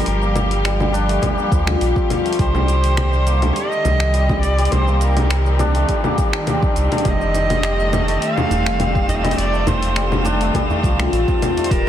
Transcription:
Already playing: D3 F3 G3 A3 C4 D4 G4 A#4
0.06 G1, open hi-hat, shaker
0.22 A#3, shaker
0.36 open hi-hat, low conga, shaker
0.51 open hi-hat, shaker
0.64 G3, finger snap, open hi-hat, shaker
0.80 G3, low conga, shaker
0.93 D4, open hi-hat, shaker
1.08 A3, open hi-hat, shaker
1.22 G3, kick, open hi-hat, low conga, shaker
1.37 A#3, shaker
1.52 D2 F3, kick, open hi-hat, shaker
1.67 finger snap, open hi-hat, low conga, shaker
1.81 A#1, open hi-hat, shaker
1.96 C4, kick, shaker
2.10 open hi-hat, low conga, shaker
2.25 A3, open hi-hat, shaker
2.33 open hi-hat
2.39 C2 D#3 G3 C5, kick, open hi-hat, shaker
2.55 low conga, shaker
2.68 open hi-hat, shaker
2.84 open hi-hat, shaker
2.97 G4, finger snap, open hi-hat, low conga, shaker
3.13 shaker
3.27 A#3, open hi-hat, shaker
3.42 A3, open hi-hat, low conga, shaker
3.54 D#5, open hi-hat, shaker
3.72 shaker
3.85 C2, open hi-hat, low conga, shaker
4.00 finger snap, open hi-hat, shaker
4.13 G3 C4, open hi-hat, shaker
4.29 G3, kick, low conga, shaker
4.41 D5, open hi-hat, shaker
4.58 G3, open hi-hat, shaker
4.65 open hi-hat
4.71 C2 C5, open hi-hat, low conga, shaker
4.88 A#3, shaker
4.94 C5
5.00 A#4, open hi-hat, shaker
5.17 open hi-hat, low conga, shaker
5.30 G3, finger snap, open hi-hat, shaker
5.46 G3, shaker
5.59 D4, open hi-hat, low conga, shaker
5.75 A3, open hi-hat, shaker
5.89 G3, kick, open hi-hat, shaker
6.04 A#3, low conga, shaker
6.18 G3, kick, open hi-hat, shaker
6.33 D4, finger snap, open hi-hat, shaker
6.47 G4, open hi-hat, low conga, shaker
6.62 D4, kick, shaker
6.76 C2, open hi-hat, shaker
6.91 D4, open hi-hat, low conga, shaker
6.98 open hi-hat
7.05 F1 G3 D#5 A5, kick, open hi-hat, low conga, shaker
7.21 shaker
7.34 open hi-hat, djembe tone, shaker
7.50 open hi-hat, low conga, shaker
7.63 G4, finger snap, open hi-hat, shaker
7.75 A3
7.80 shaker
7.93 A3, open hi-hat, djembe slap, djembe tone, low conga, shaker
8.08 A3, open hi-hat, djembe slap, shaker
8.21 F5, open hi-hat, shaker
8.37 djembe tone, low conga, shaker
8.51 F1, open hi-hat, djembe bass, shaker
8.66 finger snap, open hi-hat, shaker
8.80 G3, open hi-hat, djembe tone, low conga, shaker
8.95 G3, kick, shaker
9.08 D#5, open hi-hat, djembe slap, djembe bass, shaker
9.14 F4 F5
9.24 G3 D#5, open hi-hat, low conga, shaker
9.31 open hi-hat
9.38 F1 D5, open hi-hat, shaker
9.53 A3, shaker
9.67 C5, open hi-hat, djembe tone, djembe bass, low conga, shaker
9.83 open hi-hat, shaker
9.96 G3, finger snap, open hi-hat, shaker
10.11 G3, low conga, shaker
10.25 D4, open hi-hat, djembe slap, djembe tone, shaker
10.41 A3, open hi-hat, shaker
10.54 G3, kick, open hi-hat, low conga, shaker
10.70 A3, djembe bass, shaker
10.83 C2 F3, kick, open hi-hat, shaker
11.00 finger snap, open hi-hat, low conga, shaker
11.12 A1, open hi-hat, shaker
11.28 C4, kick, djembe slap, djembe tone, shaker
11.42 open hi-hat, low conga, shaker
11.57 A3, open hi-hat, djembe tone, shaker
11.64 C5, open hi-hat
11.71 D#1 G3 A#4, kick, open hi-hat, shaker

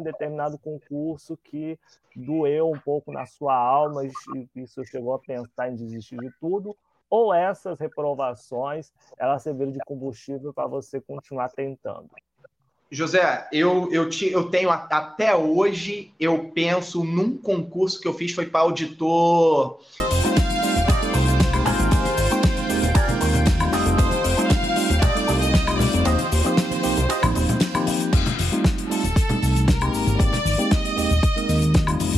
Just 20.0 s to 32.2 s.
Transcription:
Already playing: F4 C5 G5
20.11 F1, open hi-hat, shaker
20.24 G3 A3 C4 D#4 F4, muted clean electric guitar stroke, closed hi-hat, shaker
20.36 F5, muted clean electric guitar stroke, kick, snare, closed hi-hat, ride, shaker
20.50 closed hi-hat, high conga
20.62 G3 A3 C4 D#4 F4, open hi-hat, shaker
20.75 D#1, closed hi-hat, muted conga, shaker
20.87 F4 G4 A4 D5 D#5, kick, closed hi-hat, ride, low conga, shaker
21.01 G3 A3 C4 D#4 A4, closed hi-hat
21.13 C2 C5, muted clean electric guitar stroke, open hi-hat, shaker
21.27 muted clean electric guitar stroke, closed hi-hat, shaker
21.40 kick, snare, closed hi-hat, ride, shaker
21.53 G#3 A#3 C4 D#4 G4, closed hi-hat, high woodblock
21.65 G#1 G4 G#4 A#4 C5, open hi-hat, low conga, shaker
21.79 G#1, closed hi-hat, shaker
21.91 G#1 G#3 A#3 C4 D#4 G4 C5, kick, closed hi-hat, ride, shaker
22.05 closed hi-hat, muted conga
22.17 G#1, open hi-hat, shaker
22.30 G#3 A#3 C4 D#4 G5, muted clean electric guitar stroke, closed hi-hat, shaker
22.43 muted clean electric guitar stroke, kick, snare, closed hi-hat, ride, shaker
22.57 closed hi-hat, high conga
22.69 D#1 G#3 A#3 C4 D#4 G4, open hi-hat, shaker
22.83 D#1, closed hi-hat, muted conga, shaker
22.94 G4 G#4 A#4 D5, kick, closed hi-hat, ride, shaker
23.08 G#3 A#3 C4 D#4 A#4, closed hi-hat, high conga, low conga
23.21 D#2, muted clean electric guitar stroke, open hi-hat, shaker
23.34 muted clean electric guitar stroke, closed hi-hat, muted conga, low conga, shaker
23.46 kick, snare, closed hi-hat, ride, shaker
23.59 G3 A3 C4 D#4 F4, closed hi-hat, high conga, high woodblock
23.72 F1 F4 G4 A4 D#5, open hi-hat, shaker
23.86 F1, closed hi-hat, shaker
23.98 F1 G3 A3 C4 D#4 F4 C5, kick, closed hi-hat, ride, shaker
24.11 closed hi-hat, muted conga
24.24 F1, open hi-hat, shaker
24.37 G3 A3 C4 D#4 F4, muted clean electric guitar stroke, closed hi-hat, shaker
24.49 F5, muted clean electric guitar stroke, kick, snare, closed hi-hat, ride, shaker
24.62 closed hi-hat, high conga
24.76 G3 A3 C4 D#4 F4, open hi-hat, shaker
24.89 D#1, closed hi-hat, muted conga, shaker
25.00 F4 G4 A4 D5 D#5, kick, closed hi-hat, ride, low conga, shaker
25.15 G3 A3 C4 D#4 A4, closed hi-hat
25.28 C2, muted clean electric guitar stroke, open hi-hat, shaker
25.40 D#5, muted clean electric guitar stroke, closed hi-hat, shaker
25.54 kick, snare, closed hi-hat, ride, shaker
25.67 G3 A3 C4 D#4 F4, closed hi-hat, high woodblock
25.78 D5, muted clean electric guitar stroke, open hi-hat, low conga, shaker
25.93 F1, closed hi-hat, shaker
26.04 D#1 F3 A#3 C4 D#4 F4 G4 C5 D#5, closed hi-hat, ride, shaker
26.19 closed hi-hat, muted conga
26.32 D#1, open hi-hat, shaker
26.44 F3 A#3 C4 D#4 G4, muted clean electric guitar stroke, closed hi-hat, shaker
26.57 muted clean electric guitar stroke, snare, closed hi-hat, ride, shaker
26.71 closed hi-hat, high conga
26.83 C2 F3 A#3 C4 D#4 G4, open hi-hat, shaker
26.97 C2, closed hi-hat, muted conga, shaker
27.09 F4 G4 C5 D#5, closed hi-hat, ride, shaker
27.22 A#1 F3 A#3 C4 D#4 C5, closed hi-hat, high conga, low conga, high woodblock
27.34 D#1, muted clean electric guitar stroke, open hi-hat, shaker
27.48 muted clean electric guitar stroke, closed hi-hat, muted conga, low conga, shaker
27.60 snare, closed hi-hat, ride, shaker
27.74 F3 A#3 C4 D#4 G4, closed hi-hat, high conga, high woodblock
27.86 muted clean electric guitar stroke, open hi-hat, high conga, shaker
28.00 closed hi-hat, shaker
28.13 F1 G3 A3 C4 D#4 F4, kick, closed hi-hat, crash, shaker
28.26 closed hi-hat, muted conga, low conga
28.39 F1, open hi-hat, high conga, shaker
28.52 G3 A3 C4 D#4 F4, closed hi-hat, shaker
28.64 kick, snare, closed hi-hat, shaker
28.78 closed hi-hat
28.89 G3 A3 C4 D#4 F4 A4, open hi-hat, shaker
29.03 D#1, closed hi-hat, muted conga, shaker
29.16 kick, snare, closed hi-hat, shaker
29.29 G3 A3 C4 D#4 A4, closed hi-hat, low conga
29.42 C2, open hi-hat, shaker
29.55 closed hi-hat, high conga, shaker
29.68 A#4, kick, snare, closed hi-hat, shaker
29.81 G#3 A#3 C4 D#4 G4, closed hi-hat, high woodblock
29.94 G#1, open hi-hat, shaker
30.07 G#1, closed hi-hat, high conga, shaker
30.19 G#1 G#3 A#3 C4 D#4 G4 D5, kick, closed hi-hat, shaker
30.33 snare, closed hi-hat, muted conga, low conga
30.45 G#1, open hi-hat, high conga, shaker
30.58 G#3 A#3 C4 D#4 G4, closed hi-hat, shaker
30.71 D#5, kick, snare, closed hi-hat, shaker
30.85 closed hi-hat
30.96 D#1 G#3 A#3 C4 D#4 G4, open hi-hat, shaker
31.10 D#1, closed hi-hat, muted conga, shaker
31.23 kick, closed hi-hat, shaker
31.36 G#3 A#3 C4 D#4 A#4, closed hi-hat
31.48 D#2, open hi-hat, shaker
31.62 closed hi-hat, muted conga, shaker
31.74 kick, snare, closed hi-hat, shaker
31.87 G3 A3 C4 D#4 F4, closed hi-hat, high woodblock
32.00 F1, open hi-hat, high conga, shaker
32.13 F1, closed hi-hat, shaker

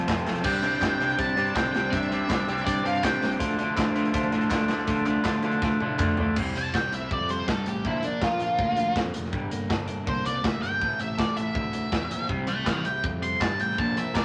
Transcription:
Already playing: C5 F5 A5 E6
0.05 F1 F2 C3 F3 A3 C4 F4 A4, kick, clap, closed hi-hat
0.09 snare
0.17 closed hi-hat
0.24 B1 F2 C3 F3 A3 C4 F4 A4, snare, closed hi-hat
0.35 snare, closed hi-hat
0.43 C2 C3 G3 C4 D4 G4 D5 G5 D6, kick, crash
0.54 closed hi-hat
0.62 C3 G3 C4 D4 G4, closed hi-hat
0.81 C2 C3 G3 C4 D4 G4, kick, snare, clap, closed hi-hat
1.00 C2 C3 G3 C4 D4 G4, closed hi-hat
1.10 closed hi-hat
1.17 C2 C3 G3 C4 D4 G4 A5, kick, closed hi-hat
1.28 closed hi-hat
1.36 G2 C3 G3 C4 D4 G4, closed hi-hat
1.47 closed hi-hat
1.55 C2 C3 G3 C4 D4 G4 G5, kick, snare, clap, closed hi-hat
1.65 closed hi-hat
1.73 C2 C3 G3 C4 D4 G4 G5, snare, closed hi-hat
1.90 C2 C3 G3 C4 D4 G4 E5, kick, closed hi-hat
2.03 closed hi-hat
2.11 C3 G3 C4 D4 G4, closed hi-hat
2.29 C2 C3 G3 C4 D4 G4, kick, snare, clap, closed hi-hat
2.47 C2 C3 G3 C4 D4 G4, closed hi-hat
2.58 closed hi-hat
2.65 C2 C3 G3 C4 D4 G4 D5, kick, closed hi-hat
2.84 G2 C3 G3 C4 D4 G4 F5, closed hi-hat
2.95 closed hi-hat
3.03 C2 C3 G3 C4 D4 G4 G5, kick, snare, clap, closed hi-hat
3.12 closed hi-hat
3.21 C2 C3 G3 C4 D4 G4, snare, closed hi-hat
3.31 snare, closed hi-hat
3.38 D2 D3 F3 A3 D4 F4 C5 F5 A5, kick, closed hi-hat
3.58 D3 F3 A3 D4 F4, closed hi-hat
3.77 D2 D3 F3 A3 D4 F4, kick, snare, clap, closed hi-hat
3.95 D2 D3 F3 A3 D4 F4, closed hi-hat
4.05 closed hi-hat
4.14 D2 D3 F3 A3 D4 F4, kick, closed hi-hat
4.23 closed hi-hat
4.32 A2 D3 F3 A3 D4 F4, closed hi-hat
4.41 closed hi-hat
4.50 D2 D3 F3 A3 D4 F4, kick, snare, clap, closed hi-hat
4.59 closed hi-hat
4.68 D2 D3 F3 A3 D4 F4, snare, closed hi-hat
4.79 snare
4.87 D2 D3 F3 A3 D4 F4, kick, closed hi-hat
4.97 closed hi-hat
5.06 D3 F3 A3 D4 F4, clap, closed hi-hat
5.23 D2 D3 F3 A3 D4 F4, kick, snare, clap, closed hi-hat
5.33 closed hi-hat
5.42 D2 D3 F3 A3 D4 F4, closed hi-hat
5.52 closed hi-hat
5.61 D2 D3 F3 A3 D4 F4, kick, snare
5.80 A2 D3 F3 A3 D4 F4, high tom
5.98 D2 D3 F3 A3 D4 F4, kick, clap, mid tom
6.17 D2 D3 F3 A3 D4 F4, floor tom
6.36 C2 C3 G3 C4, kick, crash
6.55 C2 C3 G3 C4 A5, closed hi-hat
6.74 C2 C3 G3 G4 G5, kick, snare
6.92 C2 C3 G3 E4 E5, closed hi-hat
7.11 F2 C3 G3 C4 D5, kick
7.29 C3 G3 C5, closed hi-hat
7.47 G2 C3 G3 C4 A4, kick, snare
7.66 A1 C3 G3 G4, closed hi-hat
7.85 A#1 A#2 D3 F3 E4, kick
8.03 A#1 A#2 D3 A#3 D4, closed hi-hat
8.21 A#1 A#2 D3 F4 A#4, kick, snare
8.40 A#1 A#2 D3 D4, closed hi-hat
8.59 D2 A#2 D3 A#3, kick
8.77 A#2 D3 F3, closed hi-hat
8.96 F2 A#2 D3 A#3, kick, snare
9.14 F1 A#2 D3 F3, closed hi-hat
9.25 snare
9.32 G1 G2 D3 G3, kick
9.51 G1 G2 D3 A#3, closed hi-hat
9.69 G1 G2 D3 A4, kick, snare
9.87 G1 G2 D3 D4, closed hi-hat
10.06 C2 G2 D3 A#3 C5, kick
10.25 G2 D3 G3 D5, closed hi-hat
10.43 D2 G2 D3 A#3 E5, kick, snare
10.62 G1 G2 D3 G3 G5, snare, closed hi-hat
10.81 A1 A2 E3 A3, kick
10.99 A1 A2 E3 C4 E5, closed hi-hat
11.18 A1 A2 E3 A4 D5, kick, snare
11.36 A1 A2 E3 E4 E5, closed hi-hat
11.54 D2 A2 E3 C4 E5, kick
11.73 A2 E3, closed hi-hat
11.91 E2 A2 E3 C4, kick, snare
12.10 A#1 A2 E3, closed hi-hat
12.29 C2 C3 G3 C4, kick
12.47 C2 C3 G3 C4 E5 A5, closed hi-hat
12.65 C2 C3 G3 G4 D#5 G5, kick, snare, clap
12.84 C2 C3 G3 E4 G5, closed hi-hat
13.02 F2 C3 G3 C4, kick
13.22 C3 G3 C6, closed hi-hat
13.40 G2 C3 G3 C4 A5, kick, snare, clap
13.60 A1 C3 G3 G5, closed hi-hat
13.71 snare
13.77 A#1 A#2 D3 F3 A5, kick
13.96 A#1 A#2 D3 A#3 E5, closed hi-hat
14.14 A#1 A#2 D3 A#4 D5, kick, snare, clap

